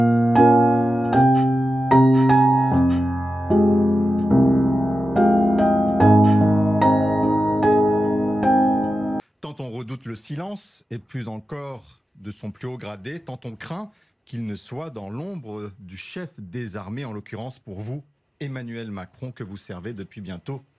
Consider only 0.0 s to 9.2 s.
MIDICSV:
0, 0, Header, 1, 2, 480
1, 0, Start_track
1, 0, Key_signature, -4, "minor"
1, 0, Tempo, 782269
1, 1667, Time_signature, 4, 2, 24, 8
1, 2158, Tempo, 828729
1, 3603, Key_signature, -4, "major"
1, 4078, Tempo, 802139
1, 5495, End_track
2, 0, Start_track
2, 0, Title_t, "Felt piano"
2, 0, Program_c, 0, 0
2, 0, Control_c, 0, 64, 127
2, 0, Note_on_c, 0, 46, 65
2, 0, Note_on_c, 0, 77, 87
2, 202, Note_off_c, 0, 77, 0
2, 218, Note_on_c, 0, 80, 86
2, 227, Note_on_c, 0, 61, 48
2, 232, Note_on_c, 0, 65, 38
2, 234, Note_on_c, 0, 70, 47
2, 607, Note_off_c, 0, 61, 0
2, 611, Note_off_c, 0, 65, 0
2, 611, Note_off_c, 0, 70, 0
2, 680, Note_off_c, 0, 46, 0
2, 692, Note_on_c, 0, 79, 90
2, 700, Note_on_c, 0, 48, 51
2, 712, Note_off_c, 0, 80, 0
2, 714, Control_c, 0, 64, 0
2, 815, Control_c, 0, 64, 127
2, 1151, Note_off_c, 0, 79, 0
2, 1166, Note_off_c, 0, 48, 0
2, 1173, Note_on_c, 0, 82, 87
2, 1175, Note_on_c, 0, 48, 62
2, 1190, Control_c, 0, 64, 0
2, 1300, Control_c, 0, 64, 127
2, 1407, Note_on_c, 0, 80, 87
2, 1425, Note_off_c, 0, 82, 0
2, 1649, Note_off_c, 0, 48, 0
2, 1664, Note_on_c, 0, 41, 57
2, 1674, Control_c, 0, 64, 0
2, 1765, Control_c, 0, 64, 127
2, 2125, Note_off_c, 0, 80, 0
2, 2148, Note_on_c, 0, 56, 42
2, 2149, Note_on_c, 0, 65, 36
2, 2154, Note_on_c, 0, 67, 47
2, 2526, Note_off_c, 0, 56, 0
2, 2526, Note_off_c, 0, 65, 0
2, 2530, Note_off_c, 0, 67, 0
2, 2614, Note_on_c, 0, 36, 55
2, 3108, Note_on_c, 0, 56, 36
2, 3109, Note_on_c, 0, 77, 62
2, 3112, Note_on_c, 0, 79, 54
2, 3114, Note_on_c, 0, 65, 33
2, 3116, Note_on_c, 0, 67, 44
2, 3344, Note_off_c, 0, 79, 0
2, 3355, Note_on_c, 0, 79, 62
2, 3357, Note_on_c, 0, 75, 48
2, 3367, Note_off_c, 0, 77, 0
2, 3501, Note_off_c, 0, 56, 0
2, 3505, Note_off_c, 0, 65, 0
2, 3506, Note_off_c, 0, 67, 0
2, 3574, Note_off_c, 0, 36, 0
2, 3578, Note_off_c, 0, 41, 0
2, 3583, Note_off_c, 0, 75, 0
2, 3595, Note_on_c, 0, 32, 54
2, 3598, Note_on_c, 0, 44, 54
2, 3598, Note_on_c, 0, 80, 76
2, 3606, Note_off_c, 0, 79, 0
2, 3610, Control_c, 0, 64, 0
2, 3722, Control_c, 0, 64, 127
2, 3833, Note_on_c, 0, 51, 49
2, 4068, Note_on_c, 0, 82, 80
2, 4070, Note_on_c, 0, 60, 51
2, 4088, Note_off_c, 0, 80, 0
2, 4316, Note_on_c, 0, 63, 50
2, 4554, Note_on_c, 0, 80, 76
2, 4557, Note_on_c, 0, 68, 53
2, 4573, Note_off_c, 0, 82, 0
2, 4776, Note_off_c, 0, 51, 0
2, 5015, Note_off_c, 0, 60, 0
2, 5033, Note_on_c, 0, 60, 56
2, 5033, Note_on_c, 0, 79, 78
2, 5052, Note_off_c, 0, 80, 0
2, 5253, Note_off_c, 0, 63, 0
2, 5488, Note_off_c, 0, 79, 0
2, 5489, Note_off_c, 0, 32, 0
2, 5490, Note_off_c, 0, 44, 0
2, 5490, Note_off_c, 0, 68, 0
2, 5495, Note_off_c, 0, 60, 0
2, 5495, End_track
0, 0, End_of_file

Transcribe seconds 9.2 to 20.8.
tant on redoute le silence, et plus encore de son plus haut gradé, tant on craint qu'il ne soit dans l'ombre du chef des armées, en l'occurrence pour vous, Emmanuel Macron, que vous servez depuis bientôt